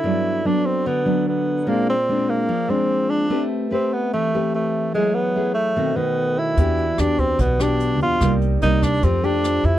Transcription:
<<
  \new Staff \with { instrumentName = "Vibraphone" } { \time 4/4 \key g \major \tempo 4 = 147 <fis' a' b' d''>1 | <bes f' aes' c'' d''>1 | <a g' b' e''>2. <a g' b' e''>4 | <fis gis' cis'' e''>2 <fis' a' c'' dis''>2 |
<fis' g' b' d''>2~ <fis' g' b' d''>8 <g' b' d''>4. | <ees' g' bes' d''>2 <f' g' a' c''>2 | }
  \new Staff \with { instrumentName = "Tenor saxophone" } { \time 4/4 \key g \major e'4 d'8 c'8 b4 b4 | bes8 c'4 bes4 c'4 d'8~ | d'8 r8 c'8 b8 a4 a4 | gis8 b4 a4 b4 e'8~ |
e'4 d'8 c'8 b8 d'4 f'8~ | f'8 r8 ees'8 d'8 c'8 d'4 e'8 | }
  \new Staff \with { instrumentName = "Nylon-string guitar" } { \time 4/4 \key g \major << { <fis b d'>4 <fis b d'>4. <fis b d'>4. | <aes c' d'>8 r8 <aes c' d'>4 r8 <aes c' d'>4. | <c' g' b'>4 <c' g' b'>4. <c' g' b'>4. | <a e' gis'>4 <a e' gis'>4 <dis a c'>8 <dis a>4. |
<b d' g'>8 r8 <b d' g'>4 r8 <b d' g'>4. | <g bes ees'>4 <g bes ees'>4 <a ees' g'>8 <a g'>4. | } \\ { g,2 d2 | bes,2 f2 | a2 e2 | fis2 b,2 |
e2 b,2 | c2 f2 | } >> }
  \new Staff \with { instrumentName = "Upright bass" } { \clef bass \time 4/4 \key g \major r1 | r1 | r1 | r1 |
e,4 e,4 b,,4. e,8 | c,4 c,4 f,4. f,8 | }
  \new DrumStaff \with { instrumentName = "Drums" } \drummode { \time 4/4 r4 r4 r4 r4 | r4 r4 r4 r4 | r4 r4 r4 r4 | r4 r4 r4 r4 |
<hh bd>8 hh8 <hh ss>8 <hh bd>8 <hh bd>8 <hh ss>8 hh8 hh8 | <hh bd ss>8 hh8 hh8 <hh bd ss>8 <hh bd>8 hh8 <hh ss>8 hh8 | }
>>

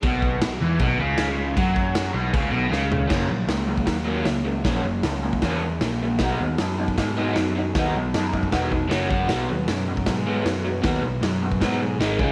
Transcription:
<<
  \new Staff \with { instrumentName = "Overdriven electric guitar" } { \time 4/4 \key b \major \tempo 4 = 155 b,4 b,8 e8 b,8 cis4. | fis4. b,8 cis8 b,8 cis4 | <fis ais cis'>8 <fis ais>8 <fis ais>8 <fis ais>8 <fis ais>8 <fis ais cis'>8 <fis ais>8 <fis ais>8 | <fis ais cis'>8 <fis ais>8 <fis ais>8 <fis ais>8 <fis ais cis'>8 <fis ais>8 <fis ais>8 <fis ais>8 |
<b dis' fis'>8 <b dis'>8 <b dis'>8 <b dis'>8 <b dis'>8 <b dis' fis'>8 <b dis'>8 <b dis'>8 | <b dis' fis'>8 <b dis'>8 <b dis'>8 <b dis'>8 <b dis' fis'>8 <b dis'>8 <fis cis' fis'>8 <fis cis' fis'>8 | <b, fis b>8 <b, fis>8 <b, fis>8 <b, fis>8 <b, fis>8 <b, fis b>8 <b, fis>8 <b, fis>8 | <b, fis b>8 <b, fis>8 <b, fis>8 <b, fis>8 <b, fis b>8 <b, fis>8 <gis, dis gis>8 <cis gis cis'>8 | }
  \new Staff \with { instrumentName = "Picked electric bass" } { \clef bass \time 4/4 \key b \major b,,4 b,,8 e,8 b,,8 cis,4. | fis,4. b,,8 cis,8 b,,8 cis,4 | fis,,8 ais,,8 cis,4 dis,4 cis,4 | ais,,8 fis,,8 cis,4 e,4 ais,,4 |
b,,8 dis,8 fis,4 gis,4 fis,4 | dis,8 b,,8 fis,4 e,,4 fis,,8 fis,,8 | b,,8 dis,8 fis,4 gis,4 fis,4 | dis,8 b,,8 fis,4 gis,4 gis,,8 cis,8 | }
  \new DrumStaff \with { instrumentName = "Drums" } \drummode { \time 4/4 <cymc bd>8 bd8 <cymc sn>4 <cymc bd>4 <cymc sn>4 | <cymc bd>8 bd8 <cymc sn>4 <cymc bd>4 sn8 tomfh8 | <cymc bd sn>4 <hho sn>8. bd16 <hho bd sn>4 <hho sn>4 | <hho bd sn>4 <hho sn>8. bd16 <hho bd sn>4 <hho sn>4 |
<hho bd sn>4 <hho sn>8. bd16 <hho bd sn>4 <hho sn>4 | <hho bd sn>4 <hho sn>8 bd16 bd16 <hho bd sn>8 bd8 <hho sn>8 bd8 | <hho sn>4 <hho sn>8. bd16 <hho bd sn>4 <hho sn>4 | <hho bd sn>4 <hho sn>8. bd16 <hho bd sn>4 <hho sn>8 bd8 | }
>>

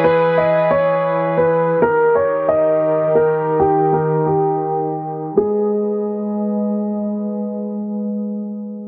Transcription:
<<
  \new Staff \with { instrumentName = "Grand piano" } { \time 4/4 \key gis \minor \tempo 4 = 135 b'8. dis''8. cis''4. b'4 | ais'8. cis''8. dis''4. ais'4 | g'8. ais'8. g'2~ g'8 | gis'2. r4 |
r1 | }
  \new Staff \with { instrumentName = "String section" } { \time 4/4 \key gis \minor <e e' gis' b'>1 | <dis dis' g' ais'>1~ | <dis dis' g' ais'>1 | <gis gis' b' dis''>1~ |
<gis gis' b' dis''>1 | }
>>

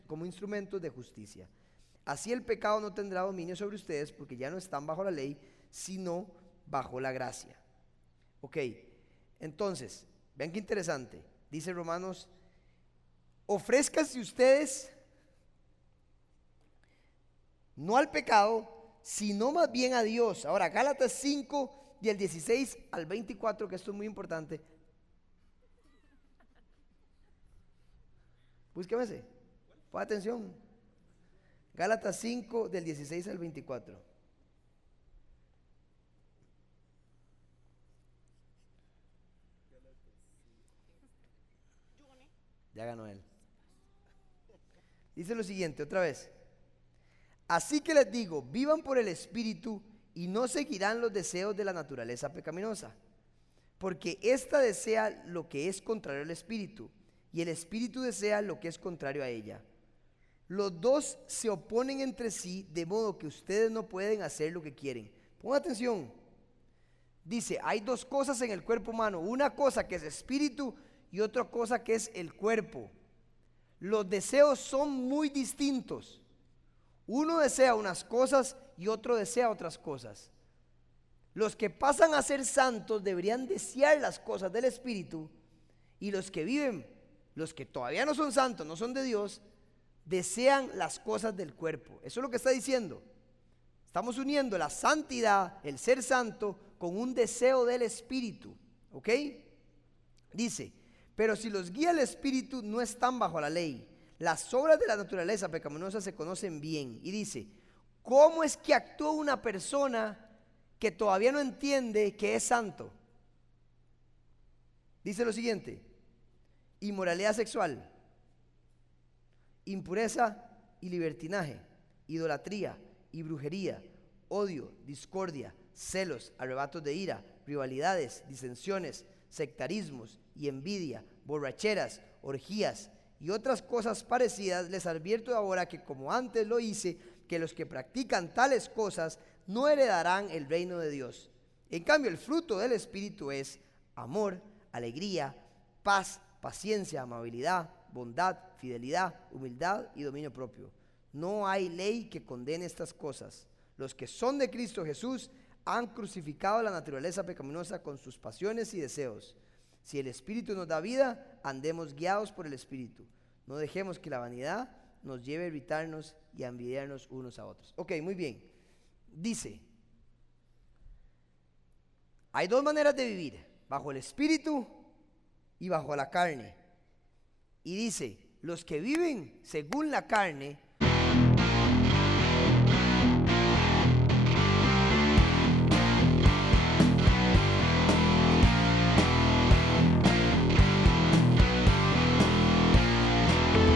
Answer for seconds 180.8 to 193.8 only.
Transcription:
<<
  \new Staff \with { instrumentName = "Lead electric guitar" } { \time 4/4 \key e \phrygian \tempo 4 = 111 r1 | r1 | r1 | r1 |
r1 | r2. r8 a'8 | }
  \new Staff \with { instrumentName = "Distorted electric guitar" } { \clef bass \time 4/4 \key e \phrygian <e, b, e>8 <e, b,>8 <ais, f ais>8 <e, b,>8 <g, d g>8 <e, b, e>8 <e, b,>8 <b, fis b>8 | <e, b,>8 <ais, f ais>8 <e, b, e>8 <e, b,>8 <e, b,>8 <g, d g>8 <c g c'>8 <d a d'>8 | <e, b, e>8 <e, b,>8 <ais, f ais>8 <e, b,>8 <g, d g>8 <e, b, e>8 <e, b,>8 <b, fis b>8 | <g, d g>8 <e, b, e>4. <ais, eis ais>4 <e, b, e>4 |
<e, b, e>8 <e, b,>8 <ais, f ais>8 <e, b,>8 <g, d g>8 <e, b, e>8 <e, b,>8 <b, fis b>8 | <g, d g>8 <e, b, e>4. <ais, eis ais>4 <e, b, e>4 | }
  \new Staff \with { instrumentName = "Distorted electric guitar" } { \clef bass \time 4/4 \key e \phrygian <e, b, e>8 <e, b,>8 <ais, f ais>8 <e, b,>8 <g, d g>8 <e, b, e>8 <e, b,>8 <b, fis b>8 | <e, b,>8 <ais, f ais>8 <e, b, e>8 <e, b,>8 <e, b,>8 <g, d g>8 <c g c'>8 <d a d'>8 | <e, b, e>8 <e, b,>8 <ais, f ais>8 <e, b,>8 <g, d g>8 <e, b, e>8 <e, b,>8 <b, fis b>8 | <g, d g>8 <e, b, e>4. <ais, eis ais>4 <e, b, e>4 |
<e, b, e>8 <e, b,>8 <ais, f ais>8 <e, b,>8 <g, d g>8 <e, b, e>8 <e, b,>8 <b, fis b>8 | <g, d g>8 <e, b, e>4. <ais, eis ais>4 <e, b, e>4 | }
  \new Staff \with { instrumentName = "Picked electric bass" } { \clef bass \time 4/4 \key e \phrygian e,,8 e,,8 ais,,8 e,,8 g,,8 e,,8 e,,8 b,,8 | e,,8 ais,,8 e,,8 e,,8 e,,8 g,,8 c,8 d,8 | e,,8 e,,8 ais,,8 e,,8 g,,8 e,,8 e,,8 b,,8 | g,,8 e,,4. ais,,4 e,,4 |
e,,8 e,,8 ais,,8 e,,8 g,,8 e,,8 e,,8 b,,8 | g,,8 e,,4. ais,,4 e,,4 | }
  \new DrumStaff \with { instrumentName = "Drums" } \drummode { \time 4/4 r4 r4 r4 r4 | r4 r4 r4 r4 | <hho bd>4 <hho sn>4 <hho bd>8 <bd sn>8 <hho sn>8 bd8 | <hho bd>4 <hho sn>8. sn16 <hho bd>4 <hho sn>4 |
<hho bd>4 <hho sn>4 <hho bd>8 <bd sn>8 <hho sn>8 bd8 | <hho bd>4 <hho sn>4 <hho bd>8 sn8 sn8 toml16 tomfh16 | }
>>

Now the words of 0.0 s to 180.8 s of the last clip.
como instrumentos de justicia. Así el pecado no tendrá dominio sobre ustedes porque ya no están bajo la ley, sino bajo la gracia. Ok, entonces, vean qué interesante. Dice Romanos ofrézcanse ustedes no al pecado, sino más bien a Dios. Ahora, Gálatas 5, del 16 al 24, que esto es muy importante. Búsqueme ese. Pon atención. Gálatas 5, del 16 al 24. Ya ganó él. Dice lo siguiente, otra vez. Así que les digo, vivan por el Espíritu y no seguirán los deseos de la naturaleza pecaminosa. Porque ésta desea lo que es contrario al Espíritu y el Espíritu desea lo que es contrario a ella. Los dos se oponen entre sí de modo que ustedes no pueden hacer lo que quieren. Pongan atención. Dice, hay dos cosas en el cuerpo humano. Una cosa que es espíritu y otra cosa que es el cuerpo los deseos son muy distintos. Uno desea unas cosas y otro desea otras cosas. Los que pasan a ser santos deberían desear las cosas del Espíritu y los que viven, los que todavía no son santos, no son de Dios, desean las cosas del cuerpo. Eso es lo que está diciendo. Estamos uniendo la santidad, el ser santo, con un deseo del Espíritu. ¿Ok? Dice, pero si los guía el Espíritu, no están bajo la ley. Las obras de la naturaleza pecaminosa se conocen bien. Y dice, ¿cómo es que actúa una persona que todavía no entiende que es santo? Dice lo siguiente, inmoralidad sexual, impureza y libertinaje, idolatría y brujería, odio, discordia, celos, arrebatos de ira, rivalidades, disensiones, sectarismos y envidia, borracheras, orgías y otras cosas parecidas, les advierto ahora que como antes lo hice, que los que practican tales cosas no heredarán el reino de Dios. En cambio, el fruto del Espíritu es amor, alegría, paz, paciencia, amabilidad, bondad, fidelidad, humildad y dominio propio. No hay ley que condene estas cosas. Los que son de Cristo Jesús han crucificado la naturaleza pecaminosa con sus pasiones y deseos. Si el Espíritu nos da vida, andemos guiados por el Espíritu. No dejemos que la vanidad nos lleve a irritarnos y a envidiarnos unos a otros. Ok, muy bien. Dice, hay dos maneras de vivir, bajo el Espíritu y bajo la carne. Y dice, los que viven según la carne